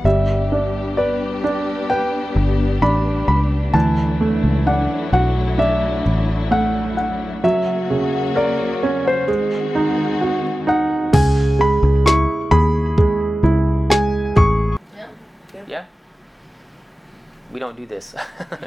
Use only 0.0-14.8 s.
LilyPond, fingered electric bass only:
\new Staff \with { instrumentName = "Fingered electric bass" } { \clef bass \time 4/4 \key g \lydian \tempo 4 = 65 g,,2~ g,,8 g,,8 a,,8 cis,8 | d,8. cis,8 r16 b,,4 a,,4. | r1 | \key cis \minor cis,8. cis,8 r16 dis,4 cis,4 a,,8 | }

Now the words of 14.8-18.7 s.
Yeah. Yeah? yeah? We don't do this.